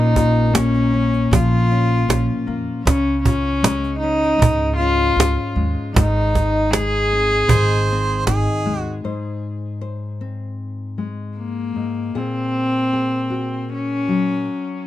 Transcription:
Already playing: A#1 A#2 A#3 C#4 D#4 F4 A#4
0.16 F4, cajon bass
0.54 A#3 C#4, cajon slap
0.74 cajon slap
0.94 C#4
1.14 cajon slap
1.31 A#1 F3 F4, cajon bass
1.71 C#4, cajon slap
2.08 A#1 C#4, cajon slap
2.47 F2 A#3
2.84 C#2 C#3 C#4, cajon bass, cajon slap
3.22 C#4 F4, cajon bass
3.62 G#3, cajon slap
3.84 cajon slap
3.99 D#4
4.03 C#4
4.23 cajon slap
4.39 C#2 G#2, cajon bass
4.76 C#4 F4
4.81 cajon slap
5.16 C#2 C#4, cajon slap
5.56 D#2 G#3
5.94 G#1 G#2 D#4, cajon bass, cajon slap
6.34 D#4, cajon bass, cajon slap
6.72 G#3 G#4, cajon slap
7.13 C4
7.31 cajon slap
7.48 G#1 D#3 C5, cajon bass
7.88 C4, cajon slap
8.27 G#1 D#4 G#4, cajon slap
8.66 D#2 G#3
8.81 F#4
9.04 G#2 C5
9.81 C5
10.21 C4
10.98 G#3
11.37 A#3
11.76 G#2
12.15 A#2 C4 G#4
12.93 G#4
13.30 F#4
13.74 C#4
14.08 F#3

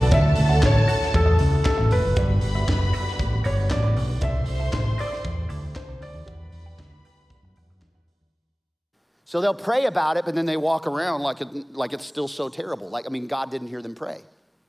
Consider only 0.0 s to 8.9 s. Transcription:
Already playing: D3 A3 B3 F#4 D5
0.00 B1
0.11 D2 D3 A3 C#4 E4 F#4 A4 C#5 E5 A5, kick, closed hi-hat
0.24 muted clean electric guitar stroke
0.35 D2, muted clean electric guitar stroke, open hi-hat
0.49 F#4 C#5 F#5
0.62 A1 C#5, kick, snare, clap, closed hi-hat
0.76 muted clean electric guitar stroke
0.88 F#4 C#5 F#5, open hi-hat
1.00 muted clean electric guitar stroke, snare
1.14 E2 A4, muted clean electric guitar stroke, kick, closed hi-hat
1.26 F#4 C#5 E5
1.39 C#2, muted clean electric guitar stroke, open hi-hat
1.51 muted clean electric guitar stroke
1.65 A4, muted clean electric guitar stroke, kick, snare, clap, closed hi-hat
1.78 A1 F#4 C#5 E5
1.91 F1 B4, open hi-hat
2.05 F#1, muted clean electric guitar stroke
2.16 G1 G3 B3 F#4 G4 B4 D5 B5, kick, closed hi-hat
2.30 muted clean electric guitar stroke
2.41 G1, muted clean electric guitar stroke, open hi-hat
2.55 F#4 B4 E5
2.68 F#1, kick, snare, clap, closed hi-hat
2.81 muted clean electric guitar stroke
2.93 F#4 B4 E5, open hi-hat
3.07 muted clean electric guitar stroke, snare
3.19 A1, kick, closed hi-hat
3.32 muted clean electric guitar stroke
3.44 G1 F#4 B4 C#5 D5, open hi-hat
3.58 muted clean electric guitar stroke
3.70 A1 D5, muted clean electric guitar stroke, kick, snare, clap, closed hi-hat
3.83 F#4 B4 D5
3.96 B1, muted clean electric guitar stroke, open hi-hat
4.09 muted clean electric guitar stroke
4.21 C2 A3 C4 E4 A4 C5 D5 E5 C6, kick, closed hi-hat
4.35 muted clean electric guitar stroke
4.46 C2, muted clean electric guitar stroke, open hi-hat
4.60 E4 A4 E5
4.73 A1, kick, snare, clap, closed hi-hat
4.86 muted clean electric guitar stroke
4.98 E4 A4 D5 E5, open hi-hat
5.12 muted clean electric guitar stroke, snare
5.24 E2, kick, closed hi-hat
5.37 muted clean electric guitar stroke
5.49 D2 E4 A4 D5, open hi-hat
5.63 muted clean electric guitar stroke
5.75 C5, muted clean electric guitar stroke, kick, snare, clap, closed hi-hat
5.89 C2 E4 A4 D5
6.00 D2 D5, open hi-hat
6.14 D#2, muted clean electric guitar stroke
6.26 E2 G3 B3 F#4 G4 B4 D5 F#5 B5, kick, closed hi-hat
6.40 muted clean electric guitar stroke
6.52 E2, muted clean electric guitar stroke, open hi-hat
6.66 G4 D5 G5
6.79 D2, kick, snare, clap, closed hi-hat
6.92 muted clean electric guitar stroke
7.05 G4 D5 G5, open hi-hat
7.18 muted clean electric guitar stroke
7.30 kick, closed hi-hat
7.43 F#2, muted clean electric guitar stroke
7.56 E2 G4 D5 F#5, open hi-hat
7.70 F#2, muted clean electric guitar stroke
7.82 E3, muted clean electric guitar stroke, kick, snare, clap, closed hi-hat
7.95 E2 G4 D5 F#5
8.08 muted clean electric guitar stroke, open hi-hat
8.21 D#2, muted clean electric guitar stroke

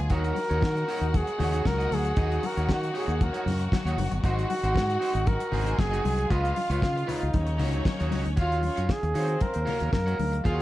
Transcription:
Already playing: G#4 G#5
0.00 D2, muted clean electric guitar stroke
0.10 D#2 D#3 A#3 C#4 D#4 F#4 A#4 C#5 F#5, kick, closed hi-hat
0.24 closed hi-hat
0.35 muted clean electric guitar stroke, open hi-hat, muted conga
0.50 D#2 D#4 F#4 C#5, closed hi-hat
0.61 D#3, muted clean electric guitar stroke, kick, snare, high conga
0.77 muted clean electric guitar stroke, closed hi-hat
0.88 D#4 F#4 C#5, open hi-hat
1.01 D#2, muted clean electric guitar stroke, closed hi-hat
1.14 G#4, muted clean electric guitar stroke, kick, closed hi-hat, muted conga
1.27 muted clean electric guitar stroke, closed hi-hat
1.39 D#2 D#4 F#4 C#5, open hi-hat, muted conga, low conga
1.52 D#4 F#4 C#5, closed hi-hat
1.65 C#2 A#4, muted clean electric guitar stroke, kick, snare, high conga
1.78 D#4 F#4 D#5, closed hi-hat
1.91 D2 G#4, muted clean electric guitar stroke, open hi-hat, high conga
2.05 muted clean electric guitar stroke, closed hi-hat
2.17 D#2 D#4 F#4 D#5, kick, closed hi-hat
2.32 closed hi-hat
2.43 A#4, muted clean electric guitar stroke, open hi-hat, muted conga
2.57 D#2 D#4 F#4 C#5, closed hi-hat
2.69 D#3 F#4, muted clean electric guitar stroke, kick, snare, high conga
2.82 muted clean electric guitar stroke, closed hi-hat
2.94 D#4 F#4 G#4 C#5, open hi-hat
3.08 D#2, muted clean electric guitar stroke, closed hi-hat
3.20 A#4, muted clean electric guitar stroke, kick, closed hi-hat, muted conga
3.33 D#4 F#4 C#5, closed hi-hat
3.46 F#2, muted clean electric guitar stroke, open hi-hat, muted conga, low conga
3.60 muted clean electric guitar stroke, closed hi-hat
3.72 muted clean electric guitar stroke, kick, snare, high conga
3.85 D#2 D#4 F#4 C#5, closed hi-hat
3.98 F#1, muted clean electric guitar stroke, open hi-hat, high conga
4.11 G1, muted clean electric guitar stroke, closed hi-hat
4.24 G#1 G#3 C4 D#4 F#4 C5 F#5, kick, closed hi-hat
4.39 closed hi-hat
4.49 muted clean electric guitar stroke, open hi-hat, muted conga
4.63 G#1 D#4 F#4 C5, closed hi-hat
4.74 G#2, muted clean electric guitar stroke, kick, snare, high conga
4.90 muted clean electric guitar stroke, closed hi-hat
5.00 D#4 F#4 C5, open hi-hat
5.14 G#1, muted clean electric guitar stroke, closed hi-hat
5.26 A#4, muted clean electric guitar stroke, kick, closed hi-hat, muted conga
5.40 muted clean electric guitar stroke, closed hi-hat
5.52 G#1 D#4 F#4 G#4 C5 G#5, open hi-hat, low conga
5.66 D#4 F#4 C5, closed hi-hat
5.79 F#1 G#4, muted clean electric guitar stroke, kick, snare, high conga
5.91 D#4 F#4 D#5, closed hi-hat
6.04 C2, muted clean electric guitar stroke, open hi-hat, high conga
6.17 muted clean electric guitar stroke, closed hi-hat
6.30 C#2 C#3 G#3 B3 F4 B4 D#5 F5, kick, closed hi-hat
6.45 closed hi-hat
6.56 muted clean electric guitar stroke, open hi-hat, muted conga
6.70 C#2 F4 B4 C#5, closed hi-hat
6.82 C#3, muted clean electric guitar stroke, kick, snare, high conga
6.96 muted clean electric guitar stroke, closed hi-hat
7.06 D#4 F4 B4 C#5, open hi-hat, low conga
7.21 C#2, muted clean electric guitar stroke, closed hi-hat
7.33 D#2 F#3 A#3 C#4 D#4 C#5, muted clean electric guitar stroke, kick, closed hi-hat, muted conga
7.47 muted clean electric guitar stroke, closed hi-hat
7.58 C#2 D#4 F#4 C#5, open hi-hat, low conga
7.73 D#4 F#4 C#5, closed hi-hat
7.85 muted clean electric guitar stroke, kick, snare, high conga
7.99 D#2 D#4 F#4 C#5, closed hi-hat
8.11 C#2 D#4 F#4 C#5, open hi-hat, high conga
8.25 D2, muted clean electric guitar stroke, closed hi-hat
8.36 D#2 C#3 D#3 F#3 F4 F#4 C#5 F5, kick, closed hi-hat
8.42 F4
8.52 closed hi-hat
8.62 C#4 C#5, muted clean electric guitar stroke, open hi-hat, muted conga
8.76 F#2 F#4 C#5 F5, closed hi-hat
8.88 G#4, muted clean electric guitar stroke, kick, snare, high conga
9.03 D#2, muted clean electric guitar stroke, closed hi-hat
9.14 D#3 C4 F#4 C5 C#5 F5, open hi-hat
9.28 muted clean electric guitar stroke, closed hi-hat
9.40 A#4, muted clean electric guitar stroke, kick, closed hi-hat, muted conga
9.53 D#2, muted clean electric guitar stroke, closed hi-hat
9.65 F#4 C#5 F5, open hi-hat, muted conga, low conga
9.70 A#3 A#4
9.78 D#2 F#4 C#5 F5, closed hi-hat
9.93 F#2 A#4, kick, snare, high conga
10.06 F#4 C#5 F#5, closed hi-hat
10.18 D2, muted clean electric guitar stroke, open hi-hat, high conga
10.32 muted clean electric guitar stroke, closed hi-hat
10.44 D#2 F4 F#4 G#4 C#5 F5 F#5, kick, closed hi-hat

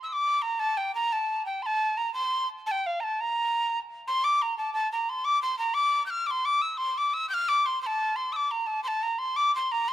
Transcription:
0.03 E6
0.08 E6
0.13 D6
0.42 A#5
0.59 A5
0.77 G5
0.95 A#5
1.13 A5
1.46 G5
1.62 A5 C6
1.97 A#5
2.14 C6
2.67 A5
2.71 G5
2.86 F5
3.00 A5 A#5
3.21 A#5
4.08 C6
4.24 D6
4.42 A#5
4.58 A5
4.74 A5
4.92 A#5
5.09 C6
5.25 D6
5.42 C6
5.59 A#5
5.74 D6
6.06 G6
6.10 F6
6.27 D6
6.31 C6
6.45 D6
6.62 E6
6.78 C6
6.98 D6
7.14 E6
7.29 G6
7.34 F6
7.49 D6
7.66 C6
7.82 C6
7.86 A5
8.16 C6
8.33 D6 E6
8.51 A#5
8.67 A5
8.83 C6
8.88 A5
9.03 A#5
9.19 C6
9.36 D6
9.55 C6
9.72 A#5
9.88 C6

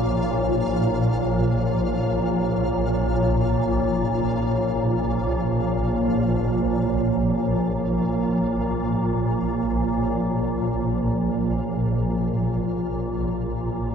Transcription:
Already playing: A#1 A#2 A#3 D#4 F4 A#4 C#5 F5

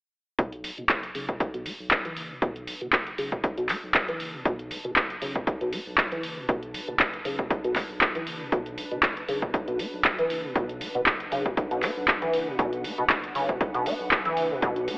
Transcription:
0.39 B1 B2 D4, kick, closed hi-hat
0.52 closed hi-hat
0.64 B3 B4, open hi-hat
0.78 F#1 B2, closed hi-hat
0.89 B2, kick, clap, closed hi-hat
1.03 closed hi-hat
1.15 B1 C#3, open hi-hat
1.29 B2, kick, closed hi-hat
1.40 B1, kick, closed hi-hat
1.54 B2, closed hi-hat
1.66 B3, open hi-hat
1.80 B1
1.91 A5, kick, clap, closed hi-hat
2.05 E3, closed hi-hat
2.17 F#1, open hi-hat
2.30 B2
2.42 B1 B2, kick, closed hi-hat
2.56 closed hi-hat
2.67 B3, open hi-hat
2.81 F#1 B2, closed hi-hat
2.93 B2, kick, clap, closed hi-hat
3.07 closed hi-hat
3.18 B1 C#3, open hi-hat
3.32 B2, kick, closed hi-hat
3.44 B1, kick, closed hi-hat
3.57 B2, closed hi-hat
3.69 B3, clap, open hi-hat
3.83 B1
3.94 kick, clap, closed hi-hat
4.08 E3, closed hi-hat
4.20 F#1, open hi-hat
4.34 B2
4.45 B1 B2, kick, closed hi-hat
4.59 closed hi-hat
4.71 B3, open hi-hat
4.85 F#1 B2, closed hi-hat
4.96 B2, kick, clap, closed hi-hat
5.10 closed hi-hat
5.22 B1 C#3, open hi-hat
5.35 B2, kick
5.47 B1, kick, closed hi-hat
5.61 B2, closed hi-hat
5.73 B3, open hi-hat
5.86 B1
5.98 kick, clap, closed hi-hat
6.12 E3, closed hi-hat
6.23 F#1, open hi-hat
6.37 B2
6.49 B1 B2, kick, closed hi-hat
6.63 closed hi-hat
6.74 B3, open hi-hat
6.88 F#1 B2, closed hi-hat
7.00 B2, kick, clap, closed hi-hat
7.13 closed hi-hat
7.25 B1 C#3, open hi-hat
7.39 B2, kick, closed hi-hat
7.50 B1, kick, closed hi-hat
7.64 B2, closed hi-hat
7.76 B3, kick, clap, open hi-hat
7.90 B1
8.01 kick, clap, closed hi-hat
8.15 E3, closed hi-hat
8.27 F#1, open hi-hat
8.41 B2
8.52 B1 B2, kick, closed hi-hat
8.66 closed hi-hat
8.78 B3, open hi-hat
8.91 F#1 B2, closed hi-hat
9.03 B2, kick, clap, closed hi-hat
9.17 closed hi-hat
9.28 B1 C#3, open hi-hat
9.42 B2, kick
9.54 B1, kick, closed hi-hat
9.68 B2, closed hi-hat
9.79 B3, open hi-hat
9.93 B1
10.05 F#5, kick, clap, closed hi-hat
10.18 E3, closed hi-hat
10.30 F#1, open hi-hat
10.44 B2
10.55 B1 B2, kick, closed hi-hat
10.69 closed hi-hat
10.81 B3, open hi-hat
10.95 F#1 B2, closed hi-hat
11.06 B2, kick, clap, closed hi-hat
11.20 closed hi-hat
11.32 B1 C#3, open hi-hat
11.46 B2, kick, closed hi-hat
11.57 B1, kick, closed hi-hat
11.71 B2, closed hi-hat
11.83 B3, clap, open hi-hat
11.97 B1
12.08 kick, clap, closed hi-hat
12.22 E3, closed hi-hat
12.34 F#1, open hi-hat
12.47 B2
12.59 B1 B2, kick, closed hi-hat
12.73 closed hi-hat
12.84 B3, open hi-hat
12.98 F#1 B2, closed hi-hat
13.10 B2, kick, clap, closed hi-hat
13.24 closed hi-hat
13.35 B1 C#3, open hi-hat
13.49 B2, kick, closed hi-hat
13.61 B1, kick, closed hi-hat
13.74 B2, closed hi-hat
13.86 B3, open hi-hat
14.00 B1
14.11 kick, clap, closed hi-hat
14.25 E3, closed hi-hat
14.37 F#1, open hi-hat
14.51 B2
14.62 B1 B2, kick, closed hi-hat
14.76 closed hi-hat
14.88 B3, open hi-hat

